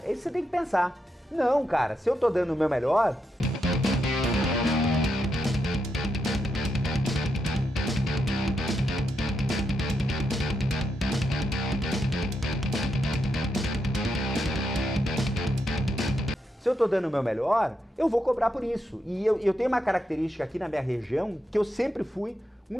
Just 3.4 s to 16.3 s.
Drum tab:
CC |x---x---x-------|----------------|----------------|----------------|
RD |----------------|b---b---b---b---|b---b---b---b---|b---b---b---b---|
SD |----o-------o---|----o-------o---|----o-------o---|----o-------o---|
T2 |--------------o-|----------------|----------------|----------------|
FT |---------------o|----------------|----------------|----------------|
BD |o-oo-oo-ooo-----|o-oo-ooo-ooo-ooo|oooo-ooooo-o-ooo|o-oo-ooo-ooo-ooo|

CC |----------------|----------------|----------------|----------------|
RD |b---b---b---b---|b---b---b---b---|b---b---b---b---|b---b---b---b---|
SD |----o-------o---|----o-------o---|----o-------o---|----o-------o---|
T2 |----------------|----------------|----------------|----------------|
FT |----------------|----------------|----------------|----------------|
BD |oooo-ooooo-o-ooo|o-oo-ooo-ooo-ooo|oooo-oooooo--oo-|o-oo-ooo-ooo-ooo|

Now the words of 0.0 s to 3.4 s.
É isso que você tem que pensar. Não, cara, se eu tô dando o meu melhor,